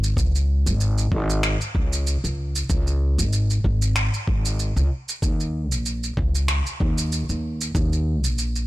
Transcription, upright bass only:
Already playing: G#1
0.17 C#2
0.66 G#1
1.12 G#1
1.75 C#2
2.24 C#2
2.70 C#2
3.18 G#1
3.64 G#1
4.28 G#1
4.76 C#2
5.22 D#2
5.72 A#1
6.17 C#2
6.80 D#2
7.29 D#2
7.75 D#2
8.25 A#1

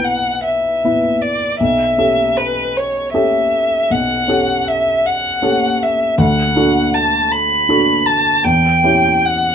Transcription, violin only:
0.04 F#5
0.45 E5
1.22 D5
1.60 E5
2.38 B4
2.77 C#5
3.14 E5
3.91 F#5
4.68 E5
5.06 F#5
5.83 E5
6.21 F#5
6.94 A5
7.32 B5
8.07 A5
8.45 G5
9.26 F#5

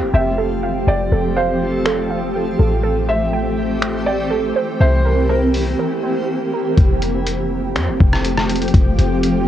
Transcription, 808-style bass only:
0.01 F1
0.13 F1
0.87 F1
1.12 F1
2.59 A1
4.81 C2
6.77 F1
7.76 F2
7.88 F1
8.00 F1
8.74 F1
8.99 F1

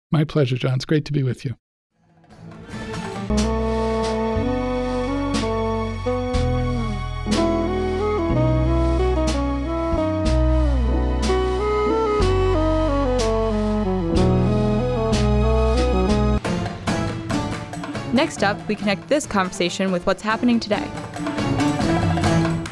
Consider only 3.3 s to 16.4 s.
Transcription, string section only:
Already playing: B4 D#5 A5 C#6
6.31 G#4 D#5 F#5
8.28 G#5
10.25 A4 F#5 B5
12.20 G#5
14.15 G#4 F#5 G#5 D#6

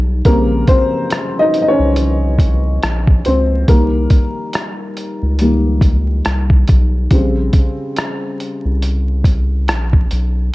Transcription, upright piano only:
Already playing: D#3 G3 A#3
0.26 C#3 G3 A#3 C4 A#4
0.68 C4 C5
1.39 D#4 D#5
1.62 D#5
1.68 C#4 C#5
3.26 C4 C5
3.69 D#3 G3 A#3 A#4
5.41 D#3 G3 A#3
7.12 C#3 G3 C4

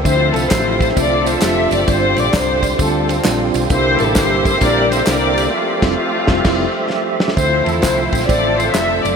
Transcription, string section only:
0.05 E4 F4 C5
0.33 A4
0.51 C5
0.81 C5
0.97 F4 A4 D5
1.26 C5
1.42 E5
1.72 D5
1.89 F4 C5
2.18 D5
2.33 F4 C5
2.80 C4 F4 A4
3.71 E4 G4 C5
4.00 A4
4.18 C5
4.46 C5
4.61 G4 A#4 D5
4.92 C5
5.07 G4 A#4 D5
5.53 A3 C4 F4
7.37 E4 F4 C5
7.66 A4
7.82 C5
8.10 C5
8.27 F4 A4 D5
8.56 C5
8.71 E5
9.02 D5

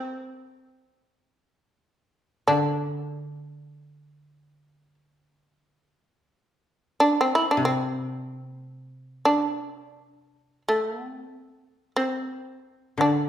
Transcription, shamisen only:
Already playing: C4
2.48 D4
7.00 D4
7.21 C4
7.35 E4
7.51 D4
7.65 C4
8.40 B3
8.53 A#3
8.66 A3
9.25 D4
10.69 A3
11.08 C4
11.96 C4
13.01 D4

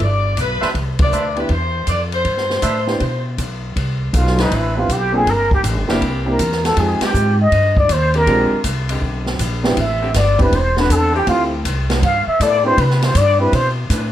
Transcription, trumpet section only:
0.61 D4 B4 C5 E5
1.11 D4 B4 C5 E5
2.62 D4 B4 C5 E5

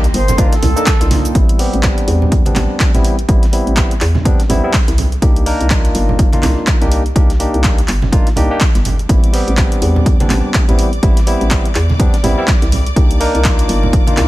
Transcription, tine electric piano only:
0.38 A#3 D4 D#4 F4
0.76 A#3 D4 D#4 A4
1.00 A#3 D4 D#4 F4
1.35 G3 B3 C4 E4
1.59 G3 B3 C4 G4
1.83 G3 B3 C4 D4
2.46 G3 B3 C4 D4
2.94 G3 B3 C4 E4
3.28 G3 B3 C4 E4
3.52 G3 B3 C4 E4
3.77 G3 B3 C4 E4
4.25 G3 B3 C4 D4
4.49 G3 B3 C4 E4
4.63 G3 B3 C4 E4
5.22 A#3 D4 D#4 G4
5.46 A#3 D4 D#4 A#4
5.72 F4
6.33 A#3 D4 D#4 F4
6.81 A#3 D4 D#4 G4
7.15 A#3 D4 D#4 G4
7.39 A#3 D4 D#4 G4
7.64 A#3 D4 D#4 G4
8.12 A#3 D4 D#4 F4
8.36 A#3 D4 D#4 G4
8.50 A#3 D4 D#4 G4
9.09 G3 B3 C4 E4
9.33 G3 B3 C4 G4
9.57 G3 B3 C4 D4
10.20 G3 B3 C4 D4
10.68 G3 B3 C4 E4
11.02 G3 B3 C4 E4
11.27 G3 B3 C4 E4
11.51 G3 C4
11.99 G3 B3 C4 D4
12.23 G3 B3 C4 E4
12.38 G3 B3 C4 E4
12.96 A#3 D4 D#4 G4
13.20 A#3 D4 D#4 A#4
13.44 A#3 D#4 F4
14.07 A#3 D4 D#4 F4

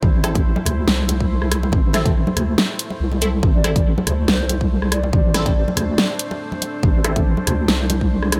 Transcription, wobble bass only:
0.03 A1
0.66 D2
0.88 C2
1.73 A1
2.37 D2
3.00 C2
3.43 A1
4.07 D2
4.28 C2
5.13 A1
5.77 D2
6.83 A1
7.47 D2
7.68 C2

